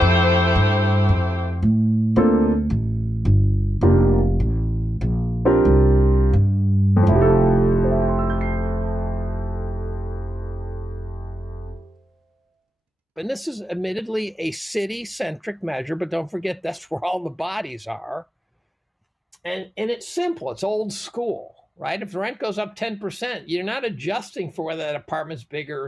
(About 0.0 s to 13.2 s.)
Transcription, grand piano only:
2.17 2.51 A#3 medium
2.17 2.50 C4 medium
2.17 2.51 D4 medium
2.17 2.51 F4 medium
2.17 2.51 A4 medium
3.82 4.18 A#3 medium
3.82 4.18 D4 medium
3.82 4.18 F4 medium
3.82 4.19 G4 medium
3.82 4.19 A#4 medium
5.45 6.30 C4 medium
5.45 6.30 D4 medium
5.45 6.30 F4 medium
5.45 6.31 G4 medium
5.45 6.31 A#4 medium
6.96 11.65 F2 medium
7.03 11.72 F3 medium
7.09 11.78 E4 medium
7.15 11.84 G4 medium
7.22 11.90 A4 medium
7.84 12.49 C5 soft
7.91 12.56 E5 soft
8.00 12.64 G5 soft
8.09 12.73 C6 soft
8.19 12.84 E6 soft
8.30 12.94 G6 soft
8.41 13.06 C7 soft

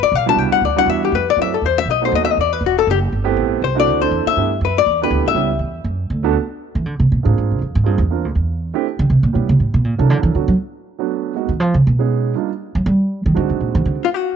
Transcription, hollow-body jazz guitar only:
0.03 0.15 D5 loud
0.15 0.28 F5 loud
0.29 0.38 A5 loud
0.38 0.52 G5 medium
0.52 0.62 F#5 loud
0.65 0.78 D5 medium
0.78 0.88 F#5 loud
0.90 1.02 E5 loud
1.05 1.14 G4 medium
1.15 1.27 B4 medium
1.30 1.39 D5 loud
1.42 1.53 E5 loud
1.54 1.63 A4 medium
1.66 1.78 C5 medium
1.78 1.88 E5 loud
1.91 2.03 D#5 medium
2.05 2.14 C5 medium
2.15 2.22 D#5 medium
2.25 2.32 E5 loud
2.32 2.38 D#5 medium
2.41 2.53 D5 medium
2.53 2.62 B4 medium
2.66 2.78 F#4 medium
2.79 2.88 A4 loud
2.91 2.98 G4 medium
3.64 3.77 C5 medium
3.80 4.01 D5 loud
4.02 4.24 C5 medium
4.27 4.60 E5 loud
4.65 4.77 B4 medium
4.78 5.00 D5 loud
5.03 5.25 B4 medium
5.28 5.60 E5 loud
14.05 14.08 F4 medium
14.14 14.36 F#4 medium

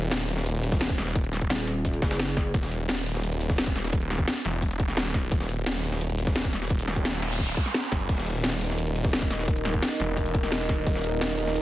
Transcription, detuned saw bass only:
0.00 0.10 D#1 loud
0.11 1.49 D#1 medium
2.54 2.87 D#1 medium
2.89 4.26 D#1 loud
4.45 5.30 E1 loud
5.32 5.65 D#1 loud
5.66 7.04 D#1 medium
7.05 7.56 D#1 loud
7.92 8.08 F#1 loud
8.09 8.42 D#1 medium
8.44 9.81 D#1 medium
10.00 10.60 E1 loud
10.60 10.85 D#1 loud
10.87 11.20 D#1 loud
11.21 11.61 D#1 medium

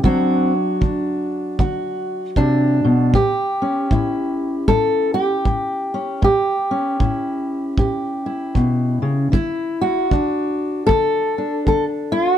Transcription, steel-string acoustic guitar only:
0.03 0.75 D3 medium
0.03 3.10 F#3 soft
0.03 0.52 C4 soft
0.03 0.81 D4 soft
0.03 1.59 F#4 medium
0.81 1.53 D3 medium
0.81 2.35 D4 soft
1.59 2.31 D3 medium
1.59 3.14 F#4 soft
2.37 2.84 C3 medium
2.37 3.14 D4 medium
2.84 3.14 B2 medium
3.14 3.85 A2 medium
3.14 4.68 G4 medium
3.62 5.93 C#4 soft
3.91 4.63 A2 medium
3.91 6.21 E4 soft
4.68 5.40 A2 medium
4.68 5.14 A4 loud
5.14 6.23 G4 medium
5.45 6.17 A2 medium
5.94 6.20 C#4 soft
6.22 6.94 A2 medium
6.22 7.78 G4 medium
6.71 9.30 C#4 soft
7.00 7.72 A2 medium
7.00 8.25 E4 soft
7.78 8.50 A2 medium
7.78 9.30 G4 soft
8.26 9.30 E4 soft
8.55 9.02 B2 medium
9.02 9.31 C#3 medium
9.32 10.04 D3 medium
9.32 10.11 E4 medium
9.81 10.86 F#4 medium
10.11 10.83 D3 medium
10.11 11.37 D4 soft
10.87 11.61 D3 medium
10.87 11.65 A4 loud
11.38 12.37 D4 soft
11.67 12.37 D3 medium
11.67 11.84 A4 medium
12.12 12.32 F4 medium
12.32 12.37 F#4 medium

